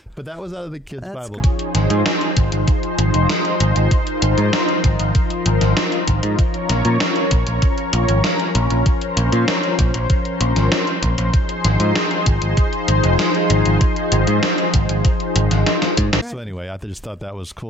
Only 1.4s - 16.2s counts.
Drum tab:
HH |xxxxxxxxxxxxxxxx|xxxxxxxxxxxxxxxx|xxxxxxxxxxxxxxxx|xxxxxxxxxxxxxxxx|
SD |--o-o-------o---|----o------oo---|--o-o-------o---|----o------oo---|
BD |o-----o-o-------|o-----o-o-----o-|o-----o-o-------|o-----o-o-----o-|

HH |xxxxxxxxxxxxxxxx|xxxxxxxxxxxxxxxx|
SD |--o-o-------o---|----o------ooo-o|
BD |o-----o-o-------|o-----o-o-----o-|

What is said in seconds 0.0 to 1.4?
But that was out of the kids' That's Bible.